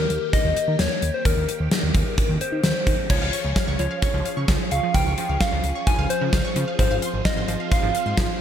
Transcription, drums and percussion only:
0.10 closed hi-hat medium
0.33 kick medium
0.33 closed hi-hat medium
0.57 closed hi-hat medium
0.79 snare loud
0.79 closed hi-hat medium
1.02 closed hi-hat medium
1.25 kick loud
1.25 closed hi-hat medium
1.49 closed hi-hat medium
1.71 snare loud
1.71 closed hi-hat medium
1.95 kick medium
1.95 closed hi-hat medium
2.18 kick medium
2.18 closed hi-hat medium
2.41 closed hi-hat medium
2.64 snare loud
2.64 closed hi-hat medium
2.87 kick medium
2.87 closed hi-hat medium
3.10 kick loud
3.10 crash medium
3.33 closed hi-hat medium
3.56 kick loud
3.56 snare loud
3.56 closed hi-hat medium
3.79 closed hi-hat medium
4.02 kick loud
4.02 closed hi-hat medium
4.25 closed hi-hat medium
4.48 kick loud
4.48 snare loud
4.48 closed hi-hat medium
4.71 closed hi-hat medium
4.94 kick loud
4.94 closed hi-hat medium
5.18 closed hi-hat medium
5.41 kick loud
5.41 snare loud
5.41 closed hi-hat medium
5.64 closed hi-hat medium
5.87 kick loud
5.87 closed hi-hat medium
6.10 closed hi-hat medium
6.33 kick loud
6.33 snare loud
6.33 closed hi-hat medium
6.56 closed hi-hat medium
6.79 kick loud
6.79 closed hi-hat medium
7.02 closed hi-hat medium
7.25 kick loud
7.25 snare loud
7.25 closed hi-hat medium
7.48 closed hi-hat medium
7.72 kick loud
7.72 closed hi-hat medium
7.95 closed hi-hat medium
8.17 kick loud
8.17 snare loud
8.17 closed hi-hat medium

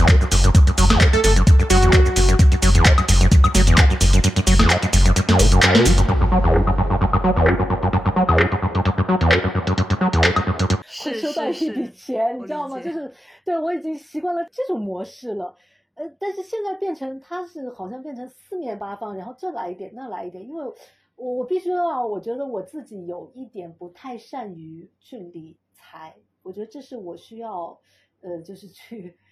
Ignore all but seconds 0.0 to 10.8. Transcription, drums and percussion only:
0.08 kick loud
0.08 clap loud
0.08 closed hi-hat medium
0.08 shaker soft
0.21 shaker soft
0.32 open hi-hat loud
0.32 shaker medium
0.44 closed hi-hat soft
0.44 shaker soft
0.55 kick loud
0.55 closed hi-hat medium
0.55 shaker soft
0.67 closed hi-hat soft
0.67 shaker soft
0.78 open hi-hat loud
0.78 shaker medium
0.90 snare medium
0.90 closed hi-hat medium
0.90 high woodblock medium
0.90 shaker soft
1.01 kick loud
1.01 clap loud
1.01 closed hi-hat medium
1.01 shaker soft
1.13 closed hi-hat soft
1.13 shaker soft
1.24 open hi-hat loud
1.24 shaker medium
1.36 closed hi-hat soft
1.36 shaker soft
1.47 kick loud
1.47 closed hi-hat medium
1.47 shaker soft
1.60 shaker soft
1.70 open hi-hat loud
1.70 shaker medium
1.83 closed hi-hat medium
1.83 shaker soft
1.93 kick loud
1.93 clap loud
1.93 closed hi-hat medium
1.93 shaker soft
2.06 shaker soft
2.16 open hi-hat loud
2.16 shaker medium
2.29 closed hi-hat medium
2.29 shaker soft
2.39 kick loud
2.39 closed hi-hat medium
2.39 shaker soft
2.52 closed hi-hat soft
2.52 shaker soft
2.62 open hi-hat medium
2.62 shaker medium
2.75 closed hi-hat medium
2.75 shaker soft
2.85 kick loud
2.85 clap loud
2.85 closed hi-hat medium
2.85 shaker soft
2.98 closed hi-hat soft
2.98 high woodblock medium
2.98 shaker soft
3.08 open hi-hat loud
3.08 shaker medium
3.21 closed hi-hat medium
3.21 shaker soft
3.32 kick loud
3.32 closed hi-hat medium
3.32 shaker soft
3.44 high woodblock medium
3.44 shaker soft
3.55 snare soft
3.55 open hi-hat medium
3.55 shaker medium
3.67 closed hi-hat medium
3.67 shaker soft
3.78 kick loud
3.78 clap loud
3.78 closed hi-hat medium
3.78 shaker soft
3.90 shaker soft
4.01 open hi-hat loud
4.01 shaker medium
4.13 closed hi-hat medium
4.13 shaker soft
4.24 closed hi-hat medium
4.24 shaker soft
4.36 closed hi-hat soft
4.36 shaker soft
4.47 open hi-hat medium
4.47 shaker medium
4.59 snare medium
4.59 high woodblock medium
4.59 shaker soft
4.70 clap loud
4.70 closed hi-hat medium
4.70 shaker soft
4.83 closed hi-hat soft
4.83 shaker soft
4.93 open hi-hat loud
4.93 shaker medium
5.06 closed hi-hat medium
5.06 shaker soft
5.16 closed hi-hat medium
5.16 shaker soft
5.29 snare medium
5.29 closed hi-hat soft
5.29 shaker soft
5.39 open hi-hat loud
5.39 shaker medium
5.52 closed hi-hat medium
5.52 shaker soft
5.62 clap loud
5.62 closed hi-hat medium
5.62 shaker soft
5.75 snare medium
5.75 closed hi-hat soft
5.75 shaker soft
5.85 open hi-hat loud
5.85 shaker medium
5.98 closed hi-hat medium
5.98 shaker soft
6.09 closed hi-hat medium
6.55 clap loud
6.55 closed hi-hat medium
6.67 closed hi-hat soft
6.67 high woodblock medium
6.90 closed hi-hat soft
7.01 closed hi-hat medium
7.13 high woodblock medium
7.36 closed hi-hat medium
7.47 clap loud
7.47 closed hi-hat medium
7.83 closed hi-hat soft
7.93 closed hi-hat medium
8.06 closed hi-hat soft
8.29 closed hi-hat soft
8.29 high woodblock medium
8.39 clap loud
8.39 closed hi-hat medium
8.52 closed hi-hat soft
8.75 closed hi-hat medium
8.85 closed hi-hat medium
9.21 closed hi-hat soft
9.32 clap loud
9.32 closed hi-hat medium
9.67 closed hi-hat soft
9.78 closed hi-hat medium
9.90 closed hi-hat soft
10.13 closed hi-hat soft
10.24 clap loud
10.24 closed hi-hat medium
10.36 closed hi-hat soft
10.36 high woodblock medium
10.59 closed hi-hat soft
10.70 closed hi-hat medium

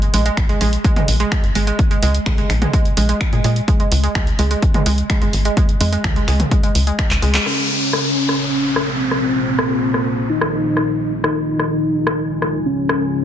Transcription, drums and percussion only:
0.02 closed hi-hat soft
0.14 open hi-hat loud
0.26 closed hi-hat soft
0.37 finger snap loud
0.37 kick loud
0.37 closed hi-hat medium
0.49 closed hi-hat soft
0.61 open hi-hat loud
0.73 closed hi-hat soft
0.84 kick loud
0.84 closed hi-hat medium
0.96 closed hi-hat soft
0.96 mid tom loud
1.08 open hi-hat loud
1.20 closed hi-hat soft
1.32 finger snap loud
1.32 kick loud
1.32 closed hi-hat medium
1.44 closed hi-hat soft
1.55 open hi-hat medium
1.67 closed hi-hat soft
1.79 kick loud
1.79 closed hi-hat medium
1.91 closed hi-hat soft
2.03 open hi-hat loud
2.15 closed hi-hat soft
2.26 finger snap loud
2.26 kick loud
2.26 closed hi-hat medium
2.26 mid tom medium
2.38 closed hi-hat soft
2.50 finger snap soft
2.50 open hi-hat medium
2.62 closed hi-hat soft
2.62 mid tom medium
2.73 kick loud
2.73 closed hi-hat medium
2.85 closed hi-hat soft
2.97 open hi-hat loud
3.09 closed hi-hat soft
3.21 finger snap loud
3.21 kick loud
3.21 closed hi-hat medium
3.33 closed hi-hat soft
3.44 open hi-hat medium
3.56 closed hi-hat soft
3.68 kick loud
3.68 closed hi-hat medium
3.80 closed hi-hat soft
3.92 open hi-hat loud
4.04 closed hi-hat soft
4.15 finger snap loud
4.15 kick loud
4.15 closed hi-hat medium
4.27 closed hi-hat soft
4.39 open hi-hat medium
4.51 closed hi-hat soft
4.62 kick loud
4.62 closed hi-hat medium
4.74 closed hi-hat soft
4.74 mid tom loud
4.86 open hi-hat loud
4.98 closed hi-hat soft
5.10 finger snap loud
5.10 kick loud
5.10 closed hi-hat medium
5.22 closed hi-hat soft
5.33 open hi-hat medium
5.45 closed hi-hat soft
5.57 kick loud
5.57 closed hi-hat medium
5.69 closed hi-hat soft
5.81 open hi-hat loud
5.93 closed hi-hat soft
6.04 finger snap loud
6.04 kick loud
6.04 closed hi-hat medium
6.04 mid tom medium
6.16 closed hi-hat soft
6.28 finger snap soft
6.28 open hi-hat medium
6.40 closed hi-hat soft
6.40 mid tom medium
6.51 kick loud
6.51 closed hi-hat medium
6.63 closed hi-hat soft
6.75 open hi-hat loud
6.87 closed hi-hat soft
6.99 finger snap loud
6.99 kick loud
6.99 closed hi-hat medium
7.11 clap medium
7.11 closed hi-hat soft
7.22 open hi-hat medium
7.34 clap loud
7.34 closed hi-hat soft
7.46 cross-stick soft
7.93 cross-stick medium
8.29 cross-stick soft
8.76 cross-stick medium
9.11 cross-stick soft
9.59 cross-stick medium
9.94 cross-stick soft
10.41 cross-stick medium
10.77 cross-stick soft
11.24 cross-stick medium
11.59 cross-stick medium
12.07 cross-stick medium
12.42 cross-stick medium
12.89 cross-stick medium

